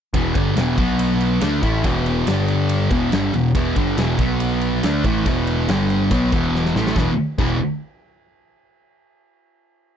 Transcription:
0.14 E1 E2 B2 E3, kick, ride
0.35 G1 G2 D3 G3, kick, ride
0.57 E1 E2 B2 E3, snare, ride
0.78 B1 B2 F#3 B3, kick, ride
0.99 ride
1.21 ride
1.41 D2 D3 A3 D4, snare, ride
1.63 A1 A2 E3 A3, kick, ride
1.83 E1 E2 B2 E3, kick, ride
2.06 ride
2.27 G1 G2 D3 G3, snare, ride
2.48 ride
2.69 ride
2.91 E1 E2 B2 E3, kick, ride
3.12 G1 G2 D3 G3, snare, ride
3.34 E1 E2 B2, ride
3.55 E1 E2 B2 E3, kick, ride
3.76 G1 G2 D3 G3, kick, ride
3.98 E1 E2 B2 E3, snare, ride
4.19 B1 B2 F#3 B3, kick, ride
4.40 ride
4.61 ride
4.83 D2 D3 A3 D4, snare, ride
5.04 A1 A2 E3 A3, kick, ride
5.26 E1 E2 B2 E3, kick, ride
5.47 ride
5.68 G1 G2 D3 G3, snare, ride
5.90 ride
6.11 B1 B2 F#3 B3, kick, ride
6.32 E1 E2 B2 E3, kick, ride
6.55 snare
6.66 snare
6.75 A1 A2 E3 A3, snare
6.87 snare
6.96 E1 E2 B2 E3, kick, snare
7.38 E1 E2 B2 E3, kick, crash

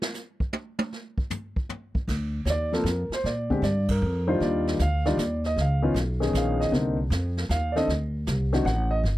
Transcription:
0.02 snare
0.14 snare, hi-hat pedal
0.40 kick
0.53 high tom
0.79 high tom
0.92 snare
1.18 kick
1.30 floor tom, hi-hat pedal
1.56 kick
1.69 floor tom
1.94 muted upright bass stroke, kick
2.08 D2, brush sweep, kick, snare, crash
2.45 D#2 C#5, snare, hi-hat pedal
2.50 D5
2.72 F3 A#3 C4 A4 A#4, snare
2.84 F2, snare, hi-hat pedal
3.10 muted upright bass stroke, snare
3.14 C5
3.24 A#2 D5, brush sweep, snare
3.50 D3 G#3 C4 G4, kick
3.62 G2 D5, snare, hi-hat pedal
3.89 A#4, kick, crash
4.02 F2
4.27 D#3 G3 D4 F4 C5
4.40 D#2 D5, brush sweep, snare
4.67 snare
4.79 D2 F5, snare, hi-hat pedal
5.05 D#3 G3 D4 F4 D5, snare
5.18 D#2, snare, hi-hat pedal
5.44 D#5, snare
5.56 C#2, brush sweep, snare
5.61 F5
5.82 D#3 B3 C#4 F4
5.94 B1, snare, hi-hat pedal
6.20 D#3 B3 C#4 G#4, snare
6.33 A#1, snare, hi-hat pedal
6.37 F5
6.60 D#5, snare
6.71 C2 D3 A#3 C4 D#4, brush sweep, snare
7.10 F2, snare, hi-hat pedal
7.37 snare
7.49 D#2 F5, snare, hi-hat pedal
7.72 D#3 C4 D5, snare
7.76 D4 A4 D#5
7.88 D2, brush sweep, snare
8.27 C2, snare, hi-hat pedal
8.53 D#3 C4 D4 F#4, snare
8.65 A1 F#5, snare
8.91 D#5
9.04 G1, brush sweep, snare

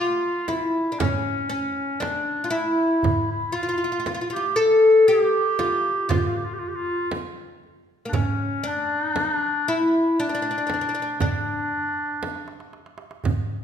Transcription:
Already playing: F4
0.48 E4, darbuka tek, frame drum
0.92 D4
0.99 C#4, frame drum, darbuka dum
1.49 C#4, darbuka ka
2.00 D4, darbuka tek, frame drum
2.44 F4
2.50 E4
3.03 darbuka dum, frame drum
3.31 E4
3.52 F4
3.63 F4
3.69 F4
3.78 F4
3.84 F4
3.92 F4
4.00 F4
4.06 F4, darbuka tek, frame drum
4.15 F4
4.21 F4
4.30 F4 G4
4.36 F4
4.56 A4
5.07 G4
5.59 F4, darbuka tek, frame drum
6.09 F4, darbuka dum, frame drum
6.17 G4
6.26 F4
6.36 G4
6.44 F4
6.54 G4
6.58 F4, darbuka ka
6.68 G4
6.75 F4
7.11 darbuka tek, frame drum
7.63 darbuka ka
8.05 A#3 D4
8.13 C#4, darbuka dum, frame drum
8.64 D4, darbuka ka
9.16 darbuka tek, frame drum
9.41 darbuka ka
9.67 E4, darbuka ka
10.18 D4, darbuka ka
10.29 D4
10.35 D4
10.42 D4
10.51 D4
10.58 D4
10.67 D4, darbuka tek, frame drum
10.74 D4
10.81 D4
10.89 D4
10.95 D4
11.02 D4
11.20 D4, darbuka dum, frame drum
11.72 darbuka ka
12.23 darbuka tek, frame drum
12.35 darbuka ka
12.48 darbuka tek
12.60 darbuka ka
12.73 darbuka tek
12.86 darbuka ka
12.98 darbuka tek
13.11 darbuka ka
13.24 darbuka dum, frame drum

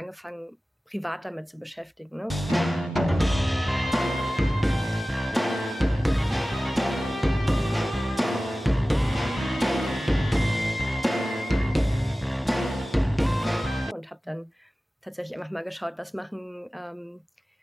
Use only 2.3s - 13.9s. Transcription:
Already playing: G1 G2 D3
2.48 F2 G2 E3, snare
2.95 G1 G2 E3, mid tom
3.08 floor tom
3.20 C2 D#5, kick, crash
3.67 C2 C5
3.92 C2, snare, open hi-hat
4.38 G1, kick
4.63 A1 G5, kick, open hi-hat
5.08 C2
5.33 A2 G5, snare, open hi-hat
5.80 C2, kick
6.05 C2 D#5, kick, open hi-hat
6.18 A#4
6.30 G4, snare
6.43 A#4
6.52 C2 D#5
6.65 A#4
6.75 C2 G4, snare, open hi-hat
6.91 A#4
7.02 G4
7.23 G1, kick
7.47 A1, kick, open hi-hat
7.72 snare
7.93 C2
8.17 A2, snare, open hi-hat
8.66 C2, kick
8.90 C2 G4 D#5, kick, open hi-hat
9.14 G4 D#5, snare
9.37 C2 A#4 G5
9.60 C2 A#4, snare, open hi-hat
9.64 G5
9.87 G5 A#5
10.08 G1 G5 A#5, kick
10.32 A1, kick, open hi-hat
10.36 C6
10.79 C2
11.03 A2, snare, open hi-hat
11.50 C2, kick
11.75 C2, kick, open hi-hat
12.21 C2
12.45 C2, snare, open hi-hat
12.94 G1, kick
13.18 A1 C5, kick, open hi-hat
13.44 D#5, snare
13.64 C2 G5
13.88 A2

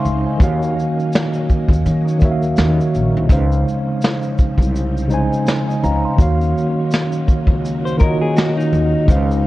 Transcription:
Already playing: C#3 F3 G#3 C4 C#4 D#4 C5 E5 F5 G#5 C6 C#6
0.05 C#2, shaker
0.26 D#5 G#5
0.37 D#2 D#3 A#3 C#4 F#4, kick
0.41 F#3 A#3 C#5 F5, closed hi-hat, shaker
0.63 shaker
0.79 shaker
1.00 shaker
1.13 snare, closed hi-hat, shaker
1.33 shaker
1.49 kick, shaker
1.68 D#2, kick
1.73 shaker
1.86 D#3, closed hi-hat, shaker
2.08 shaker
2.19 D#2 D#3 A#3 F#4, kick, shaker
2.24 C#5 E5
2.32 F5
2.43 shaker
2.57 D#2, snare, closed hi-hat, shaker
2.81 shaker
2.95 A#1, shaker
3.17 C2
3.26 C#2 C#3 F3 G#3 C4 D#4, kick
3.31 C5 F5, closed hi-hat, shaker
3.52 shaker
3.68 shaker
4.02 snare, closed hi-hat, shaker
4.22 shaker
4.38 kick, shaker
4.58 C2, kick
4.62 shaker
4.76 closed hi-hat, shaker
4.97 shaker
5.08 C#3 G#3 D#4, shaker
5.12 C5 G#5
5.33 shaker
5.47 snare, closed hi-hat, shaker
5.68 D#5 G#5, shaker
5.84 C#2 F5 A#5, shaker
6.05 F5 C6
6.16 D#2 D#3 F#3 A#3 D#4 F#4, kick, closed hi-hat, shaker
6.21 C#5 F5
6.41 shaker
6.58 shaker
6.91 snare, closed hi-hat, shaker
7.12 shaker
7.28 kick, shaker
7.47 C#2, kick
7.65 closed hi-hat, shaker
7.85 C5, shaker
7.97 D#3 A#3 F4 A#4, kick, shaker
8.02 C#5 D#5
8.07 F#4
8.22 G#4
8.37 F#4, snare, closed hi-hat, shaker
8.58 D#4, shaker
8.73 D#2, shaker
9.05 C#2 C#3 F3 G#3 C4 D#4, kick
9.10 C5 F5, closed hi-hat, shaker
9.31 shaker

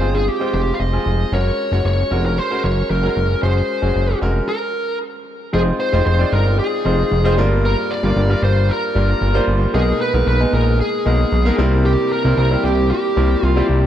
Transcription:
Already playing: A#4 C5
0.00 G1 G#3 C4 F4 G#4
0.15 G#4
0.28 G4
0.40 G#3 C4 F4 C5
0.53 F1 G4
0.74 F5
0.80 F1 D#5
0.92 G#3 C4 F4 G#4
1.06 F1
1.32 F#1 G#3 C#4 F#4 A#4 C#5
1.72 F#1 G#3 C#4 F#4 C#5
1.85 F#1 C#5
2.11 F1 G#3 C#4 F#4 A#4
2.26 A#4
2.38 C5
2.50 G#3 C#4 F#4 A#4
2.64 F#1 C#5
2.90 F#1 A#4
3.03 G#3 C#4 F#4 A#4
3.17 F#1
3.42 F#1 G#3 C#4 F#4 G#4 C5
3.82 F#1 G#3 C#4 F#4 G#4
3.96 F#1
4.21 F1 G#3 C#4 F#4 A#4
4.48 A#4
5.53 F1 G#3 C4 D#4 F4 G#4 C5
5.80 C5
5.92 F1 G#3 C4 D#4 F4 C5
6.06 F1 C5
6.19 G#3 C4 D#4 F4 D5
6.32 G1 A#4
6.59 G#4
6.85 F1 G#3 C4 D#4 F4 C5
7.12 F1
7.24 G#3 C4 D#4 F4 C5
7.37 G1 G2 G3 A#3 D4 F4 A#4
7.65 A#4
7.91 D5
8.03 G1 G3 A#3 D4 F4 A#4
8.16 G1
8.29 G3 A#3 D4 F4 A#4
8.43 G1 C5
8.70 A#4
8.95 G1 G3 A#3 D4 F4 A#4
9.22 G1
9.34 G3 A#3 D4 F4 C5
9.48 G1
9.74 B1 B2 G#3 A#3 B3 D#4 G#4 A#4
10.01 B4
10.13 B1 G#3 A#3 B3 D#4 A#4
10.27 B1 B4
10.40 G#3 A#3 B3 D#4 G#4
10.53 A#1 A#4
10.80 G#4
11.05 B1 G#3 A#3 B3 D#4 A#4
11.32 B1
11.45 G#3 A#3 B3 D#4 A#4
11.58 C2 C3 G3 A#3 C4 E4 A#4
11.86 G4
12.12 A#4
12.24 C2 G3 A#3 C4 E4 A#4
12.38 C2 A#4
12.50 G3 A#3 C4 E4 G4
12.64 C2 G4
12.91 G4
13.16 C2 G3 A#3 C4 E4 A#4
13.43 C2 F4
13.56 G3 A#3 C4 E4 G4
13.70 C2

